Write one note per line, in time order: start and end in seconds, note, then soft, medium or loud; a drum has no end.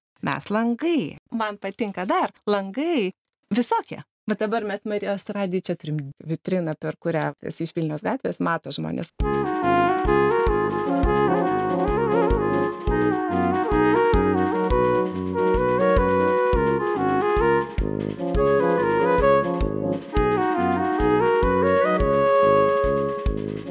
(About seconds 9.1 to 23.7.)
9.20 9.43 C#2 medium
9.20 9.45 F4 medium
9.20 9.46 G#4 medium
9.20 kick medium
9.32 snare soft
9.43 9.64 D#4 medium
9.43 9.65 F#4 medium
9.43 snare soft
9.53 snare soft
9.62 9.86 G#1 medium
9.62 9.88 C#4 medium
9.62 9.91 F4 loud
9.62 snare soft
9.75 snare soft
9.86 10.05 D#4 medium
9.86 10.06 F#4 medium
9.86 snare soft
9.96 snare soft
10.05 10.28 C#2 medium
10.05 10.32 F4 medium
10.05 10.32 G#4 medium
10.05 kick medium
10.05 snare soft
10.29 10.50 F#4 medium
10.29 10.50 A#4 medium
10.29 snare soft
10.38 snare soft
10.47 10.79 G#1 medium
10.47 10.69 F4 medium
10.47 10.69 G#4 medium
10.47 kick medium
10.69 10.88 F4 medium
10.69 10.91 G#4 medium
10.69 snare soft
10.77 snare soft
10.85 11.03 F3 medium
10.85 11.02 C#4 medium
10.85 11.05 C#4 medium
10.85 snare soft
10.90 11.07 F4 medium
10.94 snare soft
11.03 11.28 C#2 medium
11.03 11.30 F4 medium
11.03 11.30 G#4 medium
11.03 kick medium
11.15 snare soft
11.27 11.44 F3 medium
11.27 11.44 C#4 medium
11.27 11.36 D#4 medium
11.27 11.37 F#4 medium
11.35 11.44 F4 medium
11.35 11.43 G#4 medium
11.35 snare soft
11.41 11.77 D#4 medium
11.41 11.76 F#4 medium
11.45 11.70 G#1 medium
11.45 snare soft
11.57 snare soft
11.68 11.86 F3 medium
11.68 11.86 C#4 medium
11.68 snare soft
11.77 11.92 D#4 medium
11.77 11.87 F#4 medium
11.77 snare soft
11.85 12.12 C#2 medium
11.85 11.99 G#4 medium
11.85 kick medium
11.85 snare soft
11.90 12.03 F4 medium
11.98 12.11 F#4 medium
11.98 12.09 A#4 medium
12.07 12.26 F3 medium
12.07 12.18 F4 soft
12.07 12.17 G#4 medium
12.07 snare soft
12.12 12.28 C#4 medium
12.12 12.23 A#4 medium
12.16 12.25 F#4 medium
12.21 12.31 F4 medium
12.21 12.29 G#4 medium
12.21 snare soft
12.28 12.62 G#1 medium
12.28 12.42 F#4 medium
12.28 12.39 A#4 medium
12.28 kick medium
12.38 12.70 F4 medium
12.38 12.69 G#4 medium
12.49 12.66 F3 medium
12.49 12.64 C#4 medium
12.49 snare soft
12.61 snare soft
12.71 snare soft
12.79 snare soft
12.86 13.10 B1 medium
12.86 13.13 G#4 medium
12.86 kick medium
12.90 13.16 D#4 medium
13.00 snare soft
13.12 13.30 F#4 medium
13.12 snare soft
13.16 13.34 D#4 medium
13.28 13.53 F#2 medium
13.28 13.54 B3 medium
13.28 13.54 F4 medium
13.28 snare soft
13.41 snare soft
13.52 13.66 D#4 medium
13.52 13.64 F#4 medium
13.52 snare soft
13.62 13.70 A#4 medium
13.62 snare soft
13.67 13.74 F#4 medium
13.67 13.96 G#4 medium
13.72 13.95 B1 medium
13.72 13.97 D#4 loud
13.72 kick medium
13.72 snare soft
13.94 14.17 F#4 medium
13.94 14.15 A#4 medium
13.94 snare soft
14.04 snare soft
14.13 14.44 F#2 loud
14.13 14.36 D#4 medium
14.13 14.36 G#4 medium
14.13 kick medium
14.35 14.56 D#4 medium
14.35 14.54 F#4 medium
14.35 snare soft
14.45 snare soft
14.51 14.69 F#3 medium
14.51 14.68 D#4 soft
14.51 14.70 F#4 medium
14.51 14.69 A#4 medium
14.51 snare soft
14.62 snare soft
14.70 14.94 B1 medium
14.70 15.03 F#4 medium
14.70 15.03 B4 medium
14.70 kick medium
14.83 snare soft
14.91 15.09 F#3 medium
14.91 15.10 D#4 medium
14.91 snare soft
15.04 snare soft
15.13 15.36 F#2 medium
15.13 snare soft
15.25 snare soft
15.34 15.53 F#3 soft
15.34 15.53 D#4 soft
15.34 15.58 F#4 medium
15.34 15.59 A#4 medium
15.34 snare soft
15.45 snare soft
15.54 15.78 B1 medium
15.54 15.82 F#4 medium
15.54 15.80 B4 medium
15.54 kick medium
15.54 snare soft
15.67 snare soft
15.78 15.94 F#3 medium
15.78 15.94 D#4 soft
15.78 16.00 A#4 medium
15.78 15.99 C#5 medium
15.78 snare soft
15.88 snare soft
15.96 16.27 F#2 medium
15.96 16.58 F#4 medium
15.96 16.57 B4 medium
15.96 kick medium
16.07 snare soft
16.17 16.32 F#3 soft
16.17 16.31 D#4 soft
16.17 snare soft
16.27 snare soft
16.36 snare soft
16.45 snare soft
16.53 16.77 C#2 medium
16.53 16.77 F4 medium
16.53 16.78 A#4 medium
16.53 kick medium
16.65 snare soft
16.78 16.97 F4 medium
16.78 16.99 G#4 medium
16.85 snare soft
16.95 17.18 G#1 medium
16.95 17.23 C#4 medium
16.95 17.23 F#4 medium
16.95 snare soft
17.07 snare soft
17.19 17.38 F4 medium
17.19 17.42 G#4 medium
17.19 snare soft
17.28 snare soft
17.36 17.60 C#2 medium
17.36 17.61 F4 medium
17.36 kick medium
17.36 snare soft
17.41 17.62 A#4 medium
17.60 snare soft
17.69 snare soft
17.78 18.10 G#1 medium
17.78 kick medium
17.99 snare soft
18.08 snare soft
18.17 18.35 F3 medium
18.17 18.34 C#4 medium
18.17 snare soft
18.26 snare soft
18.35 18.58 C#2 medium
18.35 18.61 G#4 medium
18.35 18.62 C#5 medium
18.35 kick medium
18.45 snare soft
18.58 18.77 F3 medium
18.58 18.74 C#4 medium
18.58 18.79 G#4 medium
18.58 18.85 B4 medium
18.58 snare soft
18.68 snare soft
18.77 19.00 G#1 medium
18.77 19.01 F4 medium
18.77 snare soft
18.83 19.07 A#4 loud
18.89 snare soft
18.99 19.17 F3 medium
18.99 19.16 C#4 medium
18.99 19.17 G#4 medium
18.99 snare soft
19.06 19.21 B4 medium
19.10 snare soft
19.18 19.41 C#2 medium
19.18 19.40 G#4 medium
19.18 kick medium
19.18 snare soft
19.22 19.42 C#5 loud
19.42 19.59 F3 medium
19.42 19.58 C#4 medium
19.42 snare soft
19.53 snare soft
19.61 19.92 G#1 medium
19.61 kick medium
19.81 19.96 F3 medium
19.81 19.95 C#4 medium
19.91 snare soft
20.00 snare soft
20.08 20.38 D#4 medium
20.08 snare soft
20.14 20.39 B1 medium
20.14 20.39 G#4 medium
20.14 kick medium
20.30 snare soft
20.37 20.58 D#4 medium
20.37 20.56 F#4 medium
20.37 snare soft
20.50 snare soft
20.55 20.81 F#2 medium
20.55 20.77 B3 medium
20.55 20.81 F4 medium
20.59 snare soft
20.70 snare soft
20.76 20.96 D#4 medium
20.76 21.00 F#4 medium
20.83 snare soft
20.92 snare soft
20.96 21.23 D#4 medium
20.96 21.22 G#4 medium
20.96 snare soft
21.00 21.23 B1 medium
21.00 kick medium
21.21 21.40 F#4 medium
21.21 21.45 A#4 medium
21.21 snare soft
21.34 snare soft
21.40 21.73 F#2 medium
21.40 21.64 F#4 medium
21.40 21.65 B4 medium
21.40 kick medium
21.62 21.82 A#4 medium
21.62 21.87 C#5 medium
21.62 snare soft
21.75 snare soft
21.81 21.99 F#3 medium
21.81 21.99 D#4 medium
21.81 21.97 B4 medium
21.81 snare soft
21.85 21.99 D#5 medium
21.93 snare soft
21.98 22.22 C#2 medium
21.98 23.42 G#4 medium
21.98 23.42 C#5 medium
21.98 kick medium
22.12 snare soft
22.25 snare soft
22.34 snare soft
22.42 22.65 G#1 medium
22.42 snare soft
22.55 snare soft
22.67 snare soft
22.75 snare soft
22.84 23.07 C#2 medium
22.84 kick medium
22.84 snare soft
22.96 snare soft
23.07 snare soft
23.17 snare soft
23.26 23.58 G#1 medium
23.26 kick medium
23.36 snare soft
23.47 snare soft
23.56 snare soft
23.65 23.70 F3 medium
23.65 23.70 C#4 soft
23.65 snare soft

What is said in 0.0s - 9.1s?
Mes langai. Man patinka dar langai visokie. Bet dabar mes Marijos radiją čia turim vitriną, per kurią iš Vilnius gatvės, mato žmonės